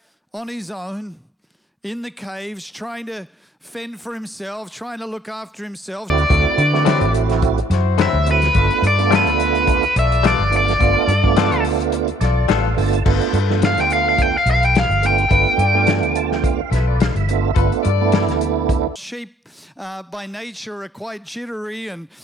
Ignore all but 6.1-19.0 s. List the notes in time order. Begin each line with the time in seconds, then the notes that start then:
Already playing: D2 A3 C4 E4 F#4 D5
6.18 closed hi-hat
6.29 D2 A3 C4 E4 F#4 A4, kick, closed hi-hat
6.58 D3 E4 F#4 B4, closed hi-hat
6.73 A3 C4 E4 F#4, snare
6.85 D3 F#3 C4 E4, snare, closed hi-hat
7.01 A1, closed hi-hat
7.14 closed hi-hat
7.29 snare, closed hi-hat
7.42 kick, closed hi-hat
7.58 closed hi-hat
7.70 F#2 E4 F#4 C5, snare, closed hi-hat
7.98 D3 F#3 C4 E4 E5, snare, closed hi-hat
8.13 D2
8.26 A3 C4 E4 F#4, closed hi-hat
8.31 B4
8.42 snare, closed hi-hat
8.54 G1 A3 B3 D4 F4 A4 B4, kick, closed hi-hat
8.70 closed hi-hat
8.82 G2 F4 A4 D5, closed hi-hat
8.87 D5
8.98 A3 B3 D4 F4, closed hi-hat
9.11 G3 B3 F4 A4, snare, closed hi-hat
9.15 B4
9.26 D2, closed hi-hat
9.40 closed hi-hat
9.55 closed hi-hat
9.67 kick, closed hi-hat
9.83 closed hi-hat
9.95 B1 F4 A4 D5 E5, closed hi-hat
10.12 closed hi-hat
10.23 G3 B3 F4 A4 D5, snare, closed hi-hat
10.39 G1
10.51 A3 B3 D4 F4, closed hi-hat
10.56 D5
10.68 snare, closed hi-hat
10.79 G1 A3 B3 D4 F4 A4 D5, kick, closed hi-hat
11.08 G2 F4 A4 D5, closed hi-hat
11.23 A3 B3 D4 F4, kick
11.36 G3 B3 F4 A4, snare, closed hi-hat
11.52 D2, closed hi-hat
11.64 open hi-hat
11.80 closed hi-hat
11.92 closed hi-hat
12.08 closed hi-hat
12.21 B1 F4 A4 D5, snare, closed hi-hat
12.49 A1 G3 B3 F4 A4 F5, snare, closed hi-hat
12.76 G1 A3 B3 D4 F4 A5, open hi-hat
12.93 closed hi-hat
13.05 G1 A3 B3 D4 F4 A4 B4, kick, crash
13.21 closed hi-hat
13.33 G2 F4 A4 B4, closed hi-hat
13.50 A3 B3 D4 F4, snare
13.62 F5, snare, closed hi-hat
13.77 D2, snare, closed hi-hat
13.81 G5
13.90 F5, closed hi-hat
14.09 F5
14.18 G5, kick, closed hi-hat
14.37 F5
14.46 B1 F4 A4 B4, closed hi-hat
14.51 F5
14.63 G5, closed hi-hat
14.75 F5, snare, closed hi-hat
14.89 G1, closed hi-hat
15.02 A3 B3 D4 F4 G5, closed hi-hat
15.18 closed hi-hat
15.29 G1 A3 B3 D4 F4 A4 B4, kick, closed hi-hat
15.57 G2 F4 A4 D5, closed hi-hat
15.74 A3 B3 D4 F4
15.87 snare, closed hi-hat
16.02 D2, closed hi-hat
16.15 A5, closed hi-hat
16.32 G5, snare
16.44 F5, kick, closed hi-hat
16.69 B1 F4 A4 B4 E5, closed hi-hat
16.74 snare
16.87 D5
17.00 F5, snare, closed hi-hat
17.15 G1 E5, closed hi-hat
17.29 A3 B3 D4 F4, closed hi-hat
17.54 G1 F4 A4 B4, kick, closed hi-hat
17.58 A3 B3 D4 F4
17.72 closed hi-hat
17.82 G2 A4 D5, closed hi-hat
18.01 A3 B3 D4 E4
18.12 snare, closed hi-hat
18.28 D2, snare, closed hi-hat
18.41 closed hi-hat
18.69 kick, closed hi-hat